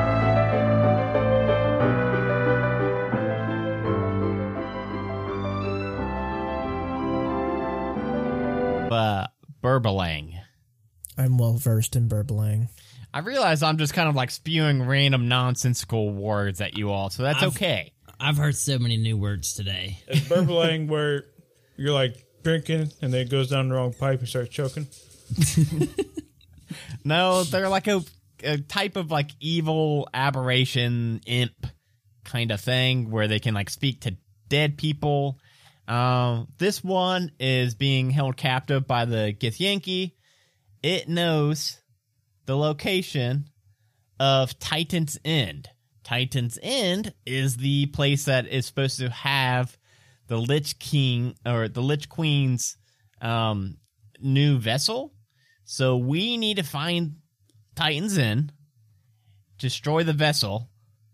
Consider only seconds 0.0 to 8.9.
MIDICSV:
0, 0, Header, 1, 11, 480
1, 0, Start_track
1, 0, Key_signature, 0, "major"
1, 0, Tempo, 642398
1, 1346, Time_signature, 3, 2, 24, 8
1, 1842, Tempo, 677201
1, 2322, Tempo, 709220
1, 4242, Tempo, 655022
1, 6381, End_track
2, 0, Start_track
2, 0, Title_t, "Violin section"
2, 0, Program_c, 0, 48
2, 165, Note_on_c, 0, 78, 56
2, 225, Note_off_c, 0, 78, 0
2, 392, Note_on_c, 0, 78, 60
2, 452, Note_off_c, 0, 78, 0
2, 623, Note_on_c, 0, 78, 55
2, 682, Note_off_c, 0, 78, 0
2, 860, Note_on_c, 0, 78, 69
2, 920, Note_off_c, 0, 78, 0
2, 1111, Note_on_c, 0, 78, 59
2, 1171, Note_off_c, 0, 78, 0
2, 1346, Note_on_c, 0, 79, 63
2, 1406, Note_off_c, 0, 79, 0
2, 1600, Note_on_c, 0, 79, 58
2, 1660, Note_off_c, 0, 79, 0
2, 1850, Note_on_c, 0, 79, 58
2, 1906, Note_off_c, 0, 79, 0
2, 2083, Note_on_c, 0, 79, 56
2, 2140, Note_off_c, 0, 79, 0
2, 2330, Note_on_c, 0, 81, 52
2, 2384, Note_off_c, 0, 81, 0
2, 2561, Note_on_c, 0, 81, 51
2, 2615, Note_off_c, 0, 81, 0
2, 2803, Note_on_c, 0, 84, 52
2, 2857, Note_off_c, 0, 84, 0
2, 3054, Note_on_c, 0, 84, 46
2, 3108, Note_off_c, 0, 84, 0
2, 3287, Note_on_c, 0, 83, 55
2, 3512, Note_off_c, 0, 83, 0
2, 3534, Note_on_c, 0, 84, 49
2, 3771, Note_on_c, 0, 86, 62
2, 3772, Note_off_c, 0, 84, 0
2, 4009, Note_on_c, 0, 88, 56
2, 4011, Note_off_c, 0, 86, 0
2, 4240, Note_off_c, 0, 88, 0
2, 4245, Note_on_c, 0, 76, 57
2, 4940, Note_off_c, 0, 76, 0
2, 4963, Note_on_c, 0, 83, 59
2, 5199, Note_on_c, 0, 81, 55
2, 5208, Note_off_c, 0, 83, 0
2, 5681, Note_off_c, 0, 81, 0
2, 5681, Note_on_c, 0, 79, 59
2, 5918, Note_off_c, 0, 79, 0
2, 5929, Note_on_c, 0, 77, 58
2, 6381, Note_off_c, 0, 77, 0
2, 6381, End_track
3, 0, Start_track
3, 0, Title_t, "Flute"
3, 0, Program_c, 1, 73
3, 4235, Note_on_c, 1, 81, 55
3, 4719, Note_on_c, 1, 79, 43
3, 4730, Note_off_c, 1, 81, 0
3, 5206, Note_on_c, 1, 77, 48
3, 5217, Note_off_c, 1, 79, 0
3, 5446, Note_on_c, 1, 76, 48
3, 5457, Note_off_c, 1, 77, 0
3, 5679, Note_off_c, 1, 76, 0
3, 5684, Note_on_c, 1, 71, 55
3, 6381, Note_off_c, 1, 71, 0
3, 6381, End_track
4, 0, Start_track
4, 0, Title_t, "Clarinet"
4, 0, Program_c, 2, 71
4, 0, Note_on_c, 2, 76, 111
4, 390, Note_on_c, 2, 74, 91
4, 402, Note_off_c, 2, 76, 0
4, 854, Note_on_c, 2, 72, 99
4, 865, Note_off_c, 2, 74, 0
4, 1348, Note_on_c, 2, 71, 107
4, 1359, Note_off_c, 2, 72, 0
4, 2073, Note_off_c, 2, 71, 0
4, 2077, Note_on_c, 2, 71, 82
4, 2320, Note_on_c, 2, 72, 83
4, 2330, Note_off_c, 2, 71, 0
4, 2795, Note_on_c, 2, 69, 80
4, 2805, Note_off_c, 2, 72, 0
4, 3118, Note_off_c, 2, 69, 0
4, 3278, Note_on_c, 2, 67, 50
4, 3977, Note_off_c, 2, 67, 0
4, 4234, Note_on_c, 2, 67, 42
4, 5654, Note_off_c, 2, 67, 0
4, 5682, Note_on_c, 2, 67, 47
4, 6381, Note_off_c, 2, 67, 0
4, 6381, End_track
5, 0, Start_track
5, 0, Title_t, "Violin section"
5, 0, Program_c, 3, 48
5, 0, Note_on_c, 3, 76, 103
5, 385, Note_off_c, 3, 76, 0
5, 385, Note_on_c, 3, 74, 82
5, 861, Note_off_c, 3, 74, 0
5, 861, Note_on_c, 3, 72, 98
5, 1343, Note_on_c, 3, 71, 91
5, 1345, Note_off_c, 3, 72, 0
5, 2064, Note_off_c, 3, 71, 0
5, 2076, Note_on_c, 3, 71, 75
5, 2313, Note_on_c, 3, 72, 81
5, 2314, Note_off_c, 3, 71, 0
5, 2796, Note_on_c, 3, 69, 74
5, 2798, Note_off_c, 3, 72, 0
5, 3278, Note_off_c, 3, 69, 0
5, 3283, Note_on_c, 3, 67, 54
5, 4007, Note_off_c, 3, 67, 0
5, 4234, Note_on_c, 3, 67, 45
5, 4234, Note_on_c, 3, 72, 46
5, 5177, Note_off_c, 3, 67, 0
5, 5177, Note_off_c, 3, 72, 0
5, 5204, Note_on_c, 3, 64, 47
5, 5204, Note_on_c, 3, 72, 47
5, 5675, Note_off_c, 3, 72, 0
5, 5684, Note_off_c, 3, 64, 0
5, 5686, Note_on_c, 3, 67, 45
5, 5689, Note_on_c, 3, 71, 46
5, 6153, Note_off_c, 3, 67, 0
5, 6159, Note_off_c, 3, 71, 0
5, 6168, Note_on_c, 3, 71, 46
5, 6170, Note_on_c, 3, 74, 42
5, 6381, Note_off_c, 3, 71, 0
5, 6381, Note_off_c, 3, 74, 0
5, 6381, End_track
6, 0, Start_track
6, 0, Title_t, "Grand piano"
6, 0, Program_c, 4, 0
6, 0, Note_on_c, 4, 33, 82
6, 47, Note_on_c, 4, 72, 60
6, 62, Control_c, 4, 64, 127
6, 160, Note_on_c, 4, 66, 68
6, 230, Note_off_c, 4, 72, 0
6, 268, Note_on_c, 4, 74, 68
6, 345, Note_off_c, 4, 66, 0
6, 380, Note_on_c, 4, 72, 62
6, 458, Note_off_c, 4, 74, 0
6, 500, Note_on_c, 4, 74, 64
6, 573, Note_off_c, 4, 72, 0
6, 622, Note_on_c, 4, 66, 65
6, 694, Note_off_c, 4, 74, 0
6, 730, Note_on_c, 4, 72, 67
6, 815, Note_off_c, 4, 66, 0
6, 855, Note_on_c, 4, 74, 75
6, 928, Note_off_c, 4, 72, 0
6, 978, Note_on_c, 4, 72, 56
6, 1051, Note_off_c, 4, 74, 0
6, 1101, Note_off_c, 4, 72, 0
6, 1108, Note_on_c, 4, 74, 74
6, 1227, Note_on_c, 4, 62, 62
6, 1300, Note_off_c, 4, 74, 0
6, 1316, Note_off_c, 4, 33, 0
6, 1344, Note_on_c, 4, 35, 85
6, 1348, Note_off_c, 4, 62, 0
6, 1360, Control_c, 4, 64, 0
6, 1466, Control_c, 4, 64, 127
6, 1469, Note_on_c, 4, 71, 56
6, 1588, Note_on_c, 4, 67, 66
6, 1667, Note_off_c, 4, 71, 0
6, 1713, Note_on_c, 4, 74, 69
6, 1789, Note_off_c, 4, 67, 0
6, 1841, Note_on_c, 4, 71, 61
6, 1911, Note_off_c, 4, 74, 0
6, 1959, Note_on_c, 4, 74, 65
6, 2032, Note_off_c, 4, 71, 0
6, 2075, Note_on_c, 4, 67, 60
6, 2151, Note_off_c, 4, 74, 0
6, 2194, Note_on_c, 4, 71, 58
6, 2270, Note_off_c, 4, 67, 0
6, 2292, Note_off_c, 4, 35, 0
6, 2308, Note_on_c, 4, 45, 73
6, 2318, Note_off_c, 4, 71, 0
6, 2335, Control_c, 4, 64, 0
6, 2431, Note_on_c, 4, 76, 55
6, 2469, Control_c, 4, 64, 127
6, 2547, Note_on_c, 4, 64, 56
6, 2627, Note_off_c, 4, 76, 0
6, 2674, Note_on_c, 4, 72, 52
6, 2748, Note_off_c, 4, 64, 0
6, 2782, Note_off_c, 4, 45, 0
6, 2800, Note_off_c, 4, 72, 0
6, 2801, Note_on_c, 4, 43, 62
6, 2816, Control_c, 4, 64, 0
6, 2921, Note_on_c, 4, 76, 42
6, 2947, Control_c, 4, 64, 127
6, 3048, Note_on_c, 4, 67, 48
6, 3119, Note_off_c, 4, 76, 0
6, 3167, Note_on_c, 4, 72, 49
6, 3242, Note_off_c, 4, 67, 0
6, 3278, Note_on_c, 4, 76, 46
6, 3361, Note_off_c, 4, 72, 0
6, 3399, Note_on_c, 4, 72, 48
6, 3477, Note_off_c, 4, 76, 0
6, 3514, Note_on_c, 4, 67, 50
6, 3597, Note_off_c, 4, 72, 0
6, 3642, Note_on_c, 4, 76, 46
6, 3714, Note_off_c, 4, 67, 0
6, 3743, Note_off_c, 4, 43, 0
6, 3756, Note_on_c, 4, 43, 59
6, 3766, Note_off_c, 4, 76, 0
6, 3784, Control_c, 4, 64, 0
6, 3879, Note_on_c, 4, 74, 44
6, 3908, Control_c, 4, 64, 127
6, 4009, Note_on_c, 4, 67, 44
6, 4076, Note_off_c, 4, 74, 0
6, 4129, Note_on_c, 4, 71, 42
6, 4195, Note_off_c, 4, 67, 0
6, 4219, Note_off_c, 4, 43, 0
6, 4240, Note_on_c, 4, 36, 53
6, 4241, Note_off_c, 4, 71, 0
6, 4253, Control_c, 4, 64, 0
6, 4357, Control_c, 4, 64, 127
6, 4376, Note_on_c, 4, 76, 35
6, 4472, Note_off_c, 4, 36, 0
6, 4489, Note_on_c, 4, 67, 40
6, 4560, Note_off_c, 4, 76, 0
6, 4608, Note_on_c, 4, 76, 45
6, 4678, Note_off_c, 4, 67, 0
6, 4730, Note_on_c, 4, 67, 36
6, 4799, Note_off_c, 4, 76, 0
6, 4858, Note_on_c, 4, 60, 36
6, 4922, Note_off_c, 4, 67, 0
6, 4979, Note_on_c, 4, 67, 43
6, 5047, Note_off_c, 4, 60, 0
6, 5089, Note_on_c, 4, 76, 43
6, 5168, Note_off_c, 4, 67, 0
6, 5216, Note_on_c, 4, 67, 43
6, 5282, Note_off_c, 4, 76, 0
6, 5338, Note_on_c, 4, 65, 35
6, 5405, Note_off_c, 4, 67, 0
6, 5453, Note_off_c, 4, 65, 0
6, 5459, Note_on_c, 4, 67, 45
6, 5579, Note_on_c, 4, 60, 37
6, 5644, Note_off_c, 4, 67, 0
6, 5692, Note_on_c, 4, 38, 48
6, 5693, Note_off_c, 4, 60, 0
6, 5701, Control_c, 4, 64, 0
6, 5822, Control_c, 4, 64, 127
6, 5822, Note_on_c, 4, 74, 41
6, 5921, Note_off_c, 4, 38, 0
6, 5937, Note_on_c, 4, 67, 39
6, 6005, Note_off_c, 4, 74, 0
6, 6050, Note_on_c, 4, 74, 46
6, 6121, Note_off_c, 4, 67, 0
6, 6167, Note_on_c, 4, 67, 39
6, 6237, Note_off_c, 4, 74, 0
6, 6288, Note_on_c, 4, 59, 43
6, 6355, Note_off_c, 4, 67, 0
6, 6381, Note_off_c, 4, 59, 0
6, 6381, End_track
7, 0, Start_track
7, 0, Title_t, "Viola section"
7, 0, Program_c, 5, 48
7, 151, Note_on_c, 5, 60, 62
7, 152, Note_on_c, 5, 69, 61
7, 211, Note_off_c, 5, 60, 0
7, 212, Note_off_c, 5, 69, 0
7, 379, Note_on_c, 5, 69, 65
7, 383, Note_on_c, 5, 60, 60
7, 439, Note_off_c, 5, 69, 0
7, 442, Note_off_c, 5, 60, 0
7, 614, Note_on_c, 5, 69, 61
7, 617, Note_on_c, 5, 60, 60
7, 673, Note_off_c, 5, 69, 0
7, 676, Note_off_c, 5, 60, 0
7, 848, Note_on_c, 5, 60, 65
7, 851, Note_on_c, 5, 69, 65
7, 907, Note_off_c, 5, 60, 0
7, 911, Note_off_c, 5, 69, 0
7, 1104, Note_on_c, 5, 69, 62
7, 1105, Note_on_c, 5, 60, 56
7, 1164, Note_off_c, 5, 69, 0
7, 1165, Note_off_c, 5, 60, 0
7, 1344, Note_on_c, 5, 62, 70
7, 1345, Note_on_c, 5, 67, 65
7, 1404, Note_off_c, 5, 62, 0
7, 1405, Note_off_c, 5, 67, 0
7, 1578, Note_on_c, 5, 67, 56
7, 1582, Note_on_c, 5, 62, 56
7, 1638, Note_off_c, 5, 67, 0
7, 1642, Note_off_c, 5, 62, 0
7, 1825, Note_on_c, 5, 62, 56
7, 1828, Note_on_c, 5, 67, 56
7, 1882, Note_off_c, 5, 62, 0
7, 1886, Note_off_c, 5, 67, 0
7, 2071, Note_on_c, 5, 62, 59
7, 2071, Note_on_c, 5, 67, 51
7, 2128, Note_off_c, 5, 62, 0
7, 2128, Note_off_c, 5, 67, 0
7, 2314, Note_on_c, 5, 60, 53
7, 2317, Note_on_c, 5, 64, 54
7, 2368, Note_off_c, 5, 60, 0
7, 2371, Note_off_c, 5, 64, 0
7, 2544, Note_on_c, 5, 60, 43
7, 2544, Note_on_c, 5, 64, 48
7, 2598, Note_off_c, 5, 60, 0
7, 2598, Note_off_c, 5, 64, 0
7, 2796, Note_on_c, 5, 60, 54
7, 2797, Note_on_c, 5, 64, 51
7, 2850, Note_off_c, 5, 60, 0
7, 2851, Note_off_c, 5, 64, 0
7, 3039, Note_on_c, 5, 60, 42
7, 3042, Note_on_c, 5, 64, 46
7, 3094, Note_off_c, 5, 60, 0
7, 3096, Note_off_c, 5, 64, 0
7, 3280, Note_on_c, 5, 64, 48
7, 3283, Note_on_c, 5, 60, 48
7, 3334, Note_off_c, 5, 64, 0
7, 3337, Note_off_c, 5, 60, 0
7, 3520, Note_on_c, 5, 64, 45
7, 3521, Note_on_c, 5, 60, 42
7, 3574, Note_off_c, 5, 64, 0
7, 3575, Note_off_c, 5, 60, 0
7, 3763, Note_on_c, 5, 67, 44
7, 3764, Note_on_c, 5, 62, 45
7, 3817, Note_off_c, 5, 67, 0
7, 3818, Note_off_c, 5, 62, 0
7, 4008, Note_on_c, 5, 67, 41
7, 4011, Note_on_c, 5, 62, 38
7, 4062, Note_off_c, 5, 67, 0
7, 4065, Note_off_c, 5, 62, 0
7, 4234, Note_on_c, 5, 64, 44
7, 4235, Note_on_c, 5, 55, 43
7, 5654, Note_off_c, 5, 64, 0
7, 5655, Note_off_c, 5, 55, 0
7, 5686, Note_on_c, 5, 59, 45
7, 5689, Note_on_c, 5, 62, 45
7, 6154, Note_off_c, 5, 62, 0
7, 6168, Note_on_c, 5, 62, 46
7, 6381, Note_off_c, 5, 59, 0
7, 6381, Note_off_c, 5, 62, 0
7, 6381, End_track
8, 0, Start_track
8, 0, Title_t, "French horn section"
8, 0, Program_c, 6, 60
8, 4228, Note_on_c, 6, 67, 45
8, 4232, Note_on_c, 6, 60, 48
8, 5653, Note_off_c, 6, 60, 0
8, 5682, Note_on_c, 6, 59, 48
8, 6381, Note_off_c, 6, 59, 0
8, 6381, Note_off_c, 6, 67, 0
8, 6381, End_track
9, 0, Start_track
9, 0, Title_t, "Bassoon"
9, 0, Program_c, 7, 70
9, 4237, Note_on_c, 7, 60, 44
9, 5656, Note_off_c, 7, 60, 0
9, 5684, Note_on_c, 7, 59, 47
9, 6381, Note_off_c, 7, 59, 0
9, 6381, End_track
10, 0, Start_track
10, 0, Title_t, "Cello section"
10, 0, Program_c, 8, 48
10, 0, Note_on_c, 8, 45, 81
10, 333, Note_off_c, 8, 45, 0
10, 386, Note_on_c, 8, 45, 72
10, 806, Note_off_c, 8, 45, 0
10, 857, Note_on_c, 8, 45, 78
10, 1285, Note_off_c, 8, 45, 0
10, 1341, Note_on_c, 8, 47, 72
10, 1780, Note_off_c, 8, 47, 0
10, 1837, Note_on_c, 8, 47, 66
10, 2262, Note_off_c, 8, 47, 0
10, 2317, Note_on_c, 8, 45, 67
10, 2742, Note_off_c, 8, 45, 0
10, 2798, Note_on_c, 8, 43, 62
10, 3231, Note_off_c, 8, 43, 0
10, 3289, Note_on_c, 8, 43, 56
10, 3714, Note_off_c, 8, 43, 0
10, 3764, Note_on_c, 8, 43, 58
10, 4184, Note_off_c, 8, 43, 0
10, 4235, Note_on_c, 8, 36, 47
10, 4460, Note_off_c, 8, 36, 0
10, 4474, Note_on_c, 8, 38, 43
10, 4714, Note_off_c, 8, 38, 0
10, 4716, Note_on_c, 8, 41, 44
10, 4958, Note_on_c, 8, 40, 46
10, 4964, Note_off_c, 8, 41, 0
10, 5200, Note_off_c, 8, 40, 0
10, 5204, Note_on_c, 8, 38, 48
10, 5441, Note_off_c, 8, 38, 0
10, 5446, Note_on_c, 8, 36, 47
10, 5686, Note_off_c, 8, 36, 0
10, 5688, Note_on_c, 8, 38, 47
10, 5921, Note_off_c, 8, 38, 0
10, 5927, Note_on_c, 8, 40, 47
10, 6164, Note_off_c, 8, 40, 0
10, 6169, Note_on_c, 8, 41, 47
10, 6381, Note_off_c, 8, 41, 0
10, 6381, End_track
11, 0, Start_track
11, 0, Title_t, "Double bass section"
11, 0, Program_c, 10, 48
11, 0, Note_on_c, 10, 33, 73
11, 335, Note_off_c, 10, 33, 0
11, 395, Note_on_c, 10, 33, 91
11, 810, Note_off_c, 10, 33, 0
11, 864, Note_on_c, 10, 33, 71
11, 1289, Note_off_c, 10, 33, 0
11, 1342, Note_on_c, 10, 35, 68
11, 1780, Note_off_c, 10, 35, 0
11, 1831, Note_on_c, 10, 35, 73
11, 2259, Note_off_c, 10, 35, 0
11, 2313, Note_on_c, 10, 33, 64
11, 2740, Note_off_c, 10, 33, 0
11, 2796, Note_on_c, 10, 31, 58
11, 3231, Note_off_c, 10, 31, 0
11, 3284, Note_on_c, 10, 31, 58
11, 3711, Note_off_c, 10, 31, 0
11, 3764, Note_on_c, 10, 31, 54
11, 4184, Note_off_c, 10, 31, 0
11, 4233, Note_on_c, 10, 36, 46
11, 4458, Note_off_c, 10, 36, 0
11, 4473, Note_on_c, 10, 38, 43
11, 4714, Note_off_c, 10, 38, 0
11, 4717, Note_on_c, 10, 29, 50
11, 4961, Note_on_c, 10, 28, 42
11, 4964, Note_off_c, 10, 29, 0
11, 5199, Note_on_c, 10, 38, 43
11, 5202, Note_off_c, 10, 28, 0
11, 5439, Note_off_c, 10, 38, 0
11, 5443, Note_on_c, 10, 36, 44
11, 5682, Note_on_c, 10, 38, 44
11, 5684, Note_off_c, 10, 36, 0
11, 5918, Note_off_c, 10, 38, 0
11, 5927, Note_on_c, 10, 28, 45
11, 6156, Note_on_c, 10, 29, 50
11, 6164, Note_off_c, 10, 28, 0
11, 6381, Note_off_c, 10, 29, 0
11, 6381, End_track
0, 0, End_of_file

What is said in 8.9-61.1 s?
a Berbalang? I'm well versed in Burbling. I realize I'm just kind of like spewing random nonsensical words at you all, so that's I've- okay. I've heard so many new words today. Is burbling where you're like drinking and then it goes down the wrong pipe and starts choking? No, they're like a, a type of like evil aberration imp kind of thing where they can like speak to dead people. Um, this one is being held captive by the Githyanki. It knows the location of Titan's End. Titan's End is the place that is supposed to have the Lich King or the Lich Queen's um, new vessel. So we need to find Titan's End, destroy the vessel,